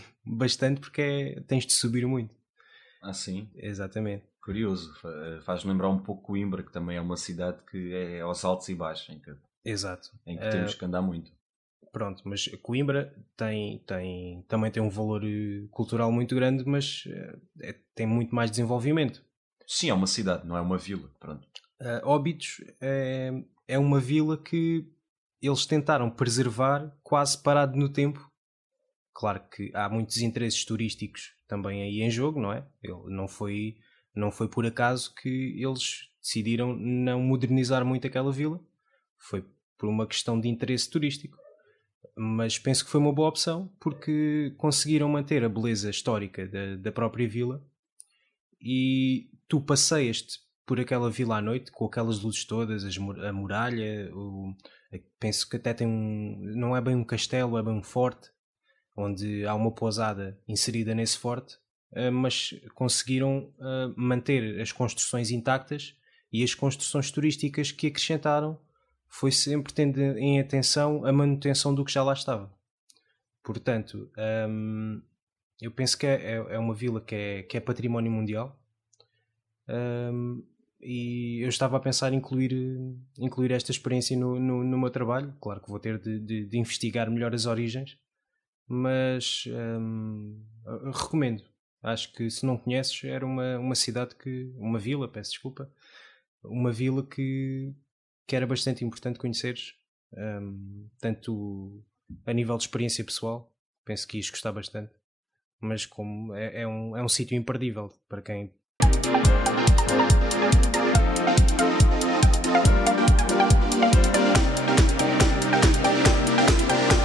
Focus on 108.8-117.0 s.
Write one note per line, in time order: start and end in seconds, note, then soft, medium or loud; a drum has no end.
108.80 109.05 C2 medium
108.80 109.02 C3 medium
108.80 109.06 C3 medium
108.80 109.02 G3 medium
108.80 109.06 A#3 medium
108.80 110.92 A#3 medium
108.80 108.94 C4 medium
108.80 109.02 D#4 medium
108.80 109.05 D#4 medium
108.80 108.94 D#4 medium
108.80 108.94 G4 medium
108.80 108.94 A#4 medium
108.80 109.06 D5 medium
108.80 110.92 D5 medium
108.80 108.94 D5 loud
108.80 109.07 G#5 loud
108.80 kick medium
108.80 closed hi-hat medium
108.80 riser medium
108.93 closed hi-hat medium
109.04 109.23 A#1 medium
109.04 110.93 G#3 medium
109.04 109.22 C4 medium
109.04 109.22 F4 medium
109.04 109.22 G#4 medium
109.04 109.22 A#4 medium
109.04 109.22 D5 loud
109.04 closed hi-hat medium
109.14 109.39 G5 medium
109.23 109.55 A#1 medium
109.23 109.85 A#2 medium
109.23 109.86 G#3 medium
109.23 109.54 C4 medium
109.23 109.86 D4 medium
109.23 109.54 F4 medium
109.23 109.54 D5 medium
109.23 kick medium
109.23 closed hi-hat medium
109.27 109.87 C5 loud
109.46 109.71 G5 medium
109.46 closed hi-hat medium
109.57 109.87 A#1 medium
109.57 109.86 C4 medium
109.57 109.86 F4 medium
109.57 109.86 G#4 medium
109.57 109.86 A#4 medium
109.57 109.86 G5 medium
109.67 kick loud
109.67 closed hi-hat medium
109.78 109.95 A#5 medium
109.78 closed hi-hat medium
109.87 110.19 A#1 medium
109.87 110.92 A#2 medium
109.87 110.92 G#3 medium
109.87 110.18 C4 medium
109.87 110.93 D4 medium
109.87 110.18 F4 medium
109.87 110.18 G#4 medium
109.87 110.18 A#4 medium
109.87 110.18 D5 medium
109.87 closed hi-hat medium
109.91 110.94 C5 medium
109.99 110.32 A#5 loud
110.10 kick medium
110.10 closed hi-hat medium
110.21 110.50 A#1 loud
110.21 110.50 C4 medium
110.21 110.50 F4 medium
110.21 110.50 G#4 medium
110.21 110.50 A#4 medium
110.21 110.50 D5 loud
110.31 closed hi-hat medium
110.42 110.67 G#5 loud
110.52 110.72 A#1 medium
110.52 110.65 C4 loud
110.52 110.65 F4 medium
110.52 kick medium
110.52 closed hi-hat medium
110.63 closed hi-hat medium
110.74 110.93 A#1 medium
110.74 110.92 C4 medium
110.74 110.92 F4 medium
110.74 110.92 G#4 medium
110.74 110.92 A#4 medium
110.74 110.92 D5 loud
110.74 110.90 A#5 medium
110.74 closed hi-hat medium
110.93 111.55 F3 medium
110.93 112.64 F3 medium
110.93 111.56 C4 medium
110.93 111.25 C4 medium
110.93 112.64 C4 medium
110.93 111.25 D#4 medium
110.93 112.64 D#4 medium
110.93 111.57 D#4 medium
110.93 111.25 F4 medium
110.93 112.64 G4 medium
110.93 111.25 A4 medium
110.93 112.64 A4 medium
110.93 111.57 A4 loud
110.93 111.20 F5 loud
110.93 kick loud
110.93 closed hi-hat medium
111.16 closed hi-hat medium
111.27 111.57 F1 medium
111.27 111.56 C4 medium
111.27 111.56 D#4 medium
111.27 111.56 F4 medium
111.27 111.56 A4 medium
111.27 111.52 F5 medium
111.27 111.56 G5 loud
111.38 kick loud
111.38 closed hi-hat medium
111.48 closed hi-hat medium
111.57 111.89 F1 loud
111.57 112.62 F3 medium
111.57 112.62 C4 medium
111.57 111.88 C4 medium
111.57 111.88 D#4 medium
111.57 112.63 D#4 medium
111.57 111.88 F4 medium
111.57 111.88 A4 medium
111.57 112.64 A4 medium
111.57 111.88 D#5 medium
111.57 111.83 F5 medium
111.57 closed hi-hat medium
111.80 kick medium
111.80 closed hi-hat medium
111.91 112.20 C4 medium
111.91 112.20 D#4 medium
111.91 112.20 F4 medium
111.91 112.20 A4 medium
111.91 112.20 D#5 loud
112.01 closed hi-hat medium
112.23 112.42 F2 medium
112.23 112.35 C4 loud
112.23 112.35 F4 medium
112.23 112.47 G5 loud
112.23 kick medium
112.23 closed hi-hat medium
112.34 closed hi-hat medium
112.44 112.63 F1 medium
112.44 112.62 C4 loud
112.44 112.62 D#4 medium
112.44 112.62 F4 medium
112.44 112.62 A4 medium
112.44 112.62 D#5 loud
112.44 closed hi-hat medium
112.55 112.79 F5 loud
112.63 112.95 G1 medium
112.63 113.26 G3 medium
112.63 115.81 G3 medium
112.63 112.95 A#3 medium
112.63 114.34 A#3 medium
112.63 113.26 D4 medium
112.63 112.95 D4 medium
112.63 112.95 F4 medium
112.63 114.34 F4 medium
112.63 113.27 F4 medium
112.63 112.95 G4 medium
112.63 112.95 D5 medium
112.63 kick medium
112.63 closed hi-hat medium
112.67 113.28 A#4 loud
112.87 113.11 F5 medium
112.87 closed hi-hat medium
112.97 113.27 G1 medium
112.97 113.27 A#3 medium
112.97 113.27 D4 medium
112.97 113.27 F4 medium
112.97 113.27 G4 medium
112.97 113.27 G5 loud
113.08 kick loud
113.08 closed hi-hat medium
113.19 113.35 G#5 medium
113.19 closed hi-hat medium
113.27 113.59 G1 loud
113.27 113.90 G3 medium
113.27 113.59 A#3 medium
113.27 113.90 D4 medium
113.27 113.59 D4 medium
113.27 113.59 F4 medium
113.27 113.91 F4 medium
113.27 113.59 G4 medium
113.27 113.92 A#4 medium
113.27 113.59 D5 loud
113.27 closed hi-hat medium
113.40 113.72 G5 loud
113.50 kick medium
113.50 closed hi-hat medium
113.61 113.91 G1 loud
113.61 113.90 A#3 medium
113.61 113.90 D4 medium
113.61 113.90 F4 medium
113.61 113.90 G4 medium
113.61 113.90 D5 loud
113.72 closed hi-hat medium
113.82 114.07 F5 medium
113.92 114.11 G3 medium
113.92 114.05 A#3 medium
113.92 114.12 D4 medium
113.92 114.05 D4 medium
113.92 114.05 F4 medium
113.92 114.12 F4 medium
113.92 114.05 G4 medium
113.92 114.12 C5 loud
113.92 114.05 D5 loud
113.92 kick medium
113.92 closed hi-hat medium
114.04 closed hi-hat medium
114.13 114.33 G1 loud
114.13 114.32 G3 medium
114.13 114.32 A#3 medium
114.13 114.33 D4 medium
114.13 114.32 D4 medium
114.13 114.32 F4 medium
114.13 114.33 F4 medium
114.13 114.32 G4 medium
114.13 114.33 A#4 medium
114.13 114.31 D5 medium
114.13 114.32 D5 loud
114.13 closed hi-hat medium
114.33 114.96 C3 medium
114.33 115.83 C3 medium
114.33 114.96 A#3 medium
114.33 117.05 A#3 medium
114.33 115.83 D#4 medium
114.33 114.97 D#4 medium
114.33 117.05 D5 medium
114.33 114.60 G5 medium
114.33 kick loud
114.33 snare soft
114.33 closed hi-hat medium
114.57 closed hi-hat medium
114.68 114.97 C2 medium
114.68 114.97 C4 medium
114.68 114.97 D#4 medium
114.68 114.97 G4 medium
114.68 114.97 A#4 medium
114.68 114.97 F5 medium
114.68 114.92 G5 medium
114.78 kick loud
114.78 snare soft
114.78 closed hi-hat medium
114.89 closed hi-hat medium
114.97 115.18 C2 loud
114.97 115.17 C3 medium
114.97 115.18 A#3 medium
114.97 115.19 C4 medium
114.97 115.19 D#4 medium
114.97 115.19 G4 medium
114.97 115.19 A#4 medium
114.97 115.19 D5 medium
114.97 115.20 D5 medium
114.97 115.19 G5 medium
114.97 closed hi-hat medium
115.19 115.81 C3 medium
115.19 115.82 A#3 medium
115.19 115.50 C4 medium
115.19 115.50 D#4 medium
115.19 115.82 D#4 medium
115.19 115.50 G4 medium
115.19 115.50 D5 medium
115.19 115.83 D5 medium
115.19 115.45 G5 medium
115.19 kick medium
115.19 snare medium
115.19 closed hi-hat medium
115.42 closed hi-hat medium
115.53 115.82 C2 medium
115.53 115.82 C4 medium
115.53 115.82 D#4 medium
115.53 115.82 G4 medium
115.53 115.82 A#4 medium
115.53 115.82 F5 medium
115.53 115.77 G5 medium
115.63 kick medium
115.63 snare medium
115.63 closed hi-hat medium
115.74 closed hi-hat medium
115.82 116.04 A#1 loud
115.82 116.02 C3 medium
115.82 117.05 G#3 medium
115.82 116.03 A#3 medium
115.82 116.04 C4 medium
115.82 116.04 D4 medium
115.82 116.04 G4 medium
115.82 116.04 A#4 medium
115.82 116.04 D5 medium
115.82 116.04 G5 medium
115.82 open hi-hat medium
115.86 116.05 D5 medium
116.04 116.66 C3 medium
116.04 116.67 A#3 medium
116.04 116.67 D4 medium
116.04 116.30 G5 loud
116.04 kick loud
116.04 snare medium
116.04 closed hi-hat medium
116.08 116.68 D5 loud
116.27 closed hi-hat medium
116.38 116.67 A#1 medium
116.38 116.67 C4 medium
116.38 116.67 D4 medium
116.38 116.67 G4 medium
116.38 116.67 A#4 medium
116.38 116.67 F5 medium
116.38 116.62 G5 medium
116.48 kick loud
116.48 snare medium
116.48 closed hi-hat medium
116.59 closed hi-hat medium
116.67 116.89 A#1 loud
116.67 116.87 C3 medium
116.67 116.88 A#3 medium
116.67 116.89 C4 medium
116.67 116.89 D4 medium
116.67 116.89 G4 medium
116.67 116.89 A#4 medium
116.67 116.89 D5 medium
116.67 116.89 G5 medium
116.67 closed hi-hat medium
116.71 116.90 D5 medium
116.89 117.05 C3 medium
116.89 117.05 A#3 medium
116.89 117.05 D4 medium
116.89 117.05 G5 medium
116.89 kick medium
116.89 snare medium
116.89 closed hi-hat medium
116.93 117.05 D5 medium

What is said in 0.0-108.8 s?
bastante porque é- tens de subir muito. Ah, sim. Exatamente. Curioso. Fa- Faz lembrar um pouco Coimbra, que também é uma cidade que é aos altos e baixos, em que, Exato. em que temos que andar muito. Pronto, mas Coimbra tem, tem, também tem um valor eh, cultural muito grande, mas eh, é- tem muito mais desenvolvimento. Sim, é uma cidade, não é uma vila. Pronto. Uh, Óbidos é, é uma vila que eles tentaram preservar quase parado no tempo. Claro que há muitos interesses turísticos também aí em jogo, não é? Ele- não, foi, não foi por acaso que eles decidiram não modernizar muito aquela vila. Foi por uma questão de interesse turístico. Mas penso que foi uma boa opção porque conseguiram manter a beleza histórica da, da própria vila. E tu passeias-te por aquela vila à noite com aquelas luzes todas, as a muralha, o- penso que até tem um, não é bem um castelo, é bem um forte, onde há uma pousada inserida nesse forte, eh, mas conseguiram eh, manter as construções intactas e as construções turísticas que acrescentaram foi sempre tendo em atenção a manutenção do que já lá estava. Portanto, hum, eu penso que é, é uma vila que é, que é património mundial. Hum, e eu estava a pensar em incluir, incluir esta experiência no, no, no meu trabalho. Claro que vou ter de, de- de investigar melhor as origens, mas hum, recomendo. Acho que se não conheces, era uma, uma cidade que. uma vila, peço desculpa. Uma vila que, que era bastante importante conheceres, hum, tanto a nível de experiência pessoal, penso que ias gostar bastante, mas como é, é um, é um sítio imperdível para quem,